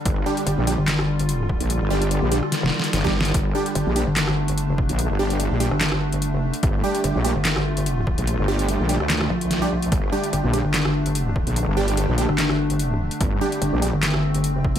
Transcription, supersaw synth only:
X:1
M:4/4
L:1/16
Q:"Swing 16ths" 1/4=146
K:Gm
V:1 name="Supersaw synth"
z2 [G,DG]4 [G,DG] z8 z | z2 [G,DG]4 [G,DG] z6 [G,DG] z2 | z2 [G,DG]4 [G,DG] z8 z | z2 [G,DG]4 [G,DG] z8 z |
z2 [G,DG]4 [G,DG] z8 z | z2 [G,DG]4 [G,DG] z6 [G,DG] z2 | z2 [G,DG]4 [G,DG] z8 z | z2 [G,DG]4 [G,DG] z8 z |
z2 [G,DG]4 [G,DG] z8 z |]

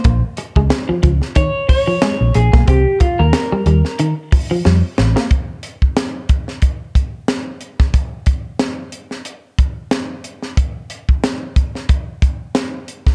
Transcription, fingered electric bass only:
X:1
M:4/4
L:1/16
Q:"Swing 16ths" 1/4=91
K:Cphr
V:1 name="Fingered electric bass" clef=bass
B,,, z2 D,, z2 D,, z6 B,,, B,,, _C,, | C,, z2 E,, z2 E,, z4 z F,, z =A,,, z | z16 | z16 |
z16 |]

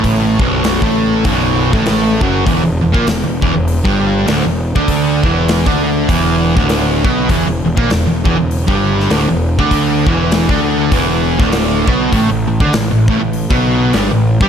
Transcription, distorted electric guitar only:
X:1
M:4/4
L:1/16
Q:"Swing" 1/4=99
K:Edor
V:1 name="Distorted electric guitar" clef=bass
[A,,A,]2 [B,,,B,,]3 [A,,A,]3 [B,,,B,,]3 [A,,A,]3 [F,,F,]2 | [E,,E,] E,, E,, [^A,,^A,] E,, E,, [E,,E,] E,,2 [G,,G,]3 [D,,D,] E,,2 [D,D]- | [D,D]2 [E,,E,]3 [D,D]3 [E,,E,]3 [D,,D,]3 [B,,B,]2 | [E,,E,] E,, E,, [^A,,^A,] E,, E,, [E,,E,] E,,2 [G,,G,]3 [D,,D,] E,,2 [D,D]- |
[D,D]2 [E,,E,]3 [D,D]3 [E,,E,]3 [D,,D,]3 [B,,B,]2 | [A,,A,] A,, A,, [D,D] A,, A,, [A,,A,] A,,2 [B,,B,]3 [G,,G,] A,,2 [G,G] |]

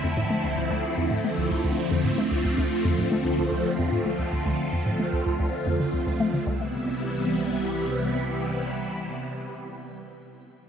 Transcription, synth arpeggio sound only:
X:1
M:4/4
L:1/16
Q:1/4=112
K:C
V:1 name="Synth arpeggio sound" clef=bass
F,, A,, A, D,, D,, D,, z F,, A,, A, D,, D,, D,, z F,, A,, | A, D,, D,, D,, z F,, A,, A, D,, D,, D,, z F,, A,, A, D,, | D,, D,, z F,, A,, A, D,, D,, D,, z F,, D, D,, D,, A, D, | C,,2 z12 z2 |
z16 |]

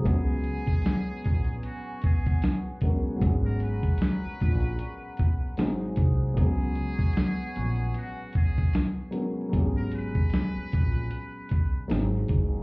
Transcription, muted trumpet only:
X:1
M:4/4
L:1/16
Q:"Swing 16ths" 1/4=76
K:G#m
V:1 name="Muted trumpet"
G8 F2 G3 z3 | z A B8- B2 z4 | G8 F2 G3 z3 | z A B8- B2 z4 |]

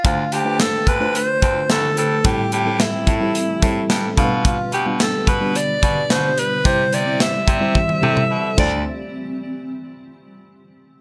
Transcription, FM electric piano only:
X:1
M:4/4
L:1/16
Q:1/4=109
K:Ddor
V:1 name="FM electric piano"
[A,DFc]2 z [A,DFB]3 z [A,DFc]4- [A,DFc] z4 | [G,CEA]2 z [G,CEA]3 z [G,CEA]2 z [G,CEA]4 [G,B,DAB]2- | [G,B,DAB]2 z [G,B,DF]3 z [G,B,DB]4- [G,B,DB] z4 | [G,CEc]2 z [G,CEd]3 z [G,CEc]2 z [G,CEA]4 [A,DFc]2 |
z16 |]
V:2 name="FM electric piano" clef=bass
D,6 z8 z2 | A,,6 z8 B,,2- | B,,4 z12 | C,6 z8 D,,2 |
z16 |]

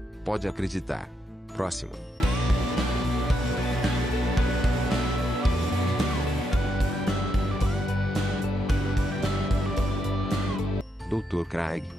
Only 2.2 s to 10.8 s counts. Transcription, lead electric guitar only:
X:1
M:4/4
L:1/16
Q:1/4=111
K:G
V:1 name="Lead electric guitar"
d4 d4 f2 a2 a4 | f4 e4 d6 z2 | f3 g e3 d f6 z2 | f3 g e3 d d6 z2 |]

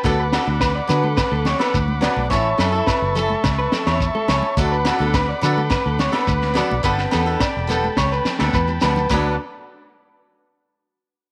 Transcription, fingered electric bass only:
X:1
M:4/4
L:1/16
Q:1/4=106
K:D
V:1 name="Fingered electric bass" clef=bass
D,,3 D,,3 D,3 D,,2 z D,,3 B,,, | A,,,2 F,,2 z F,,,3 C,,2 z E,,2 z C,, z | D,,3 D,,3 D,3 D,,2 z D,,3 B,,, | G,,,2 E,,2 z E,,,3 C,,2 z D,, E,,2 D,,2 |
D,,2 z12 z2 |]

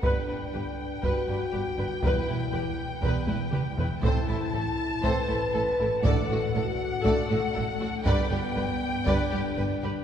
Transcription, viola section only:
X:1
M:4/4
L:1/8
Q:1/4=120
K:G
V:1 name="Viola section"
B B B z B B B B | B B B z B B B B | A A A z A A A A | A A A z A A A A |
B B B z B B B B |]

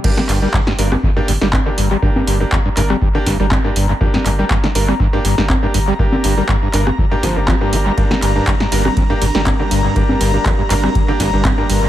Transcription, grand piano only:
X:1
M:4/4
L:1/16
Q:"Swing 16ths" 1/4=121
K:Gm
V:1 name="Grand piano"
[B,DG]3 [B,DG] z2 [B,DB] z2 [B,DG] z [B,DG] z [B,DG] z2 | [B,DG]3 [B,DG] z2 [B,DB] z2 [B,DG] z [B,DG] z [B,DG] z2 | [B,DG]3 [B,DG] z2 [B,DB] z2 [B,DG] z [B,DG] z [B,DG] z2 | [B,DG]3 [B,DG] z2 [B,DB] z2 [B,DG] [B,Dc] [B,DG] z [B,DG]3 |
[B,DG]3 [B,DG] z2 [B,DB] z2 [B,DG] z [B,DG] z [B,DG] z2 | [B,DG]3 [B,DG] z2 [B,DB] z2 [B,DG] z [B,DG] z [B,DG] z2 |]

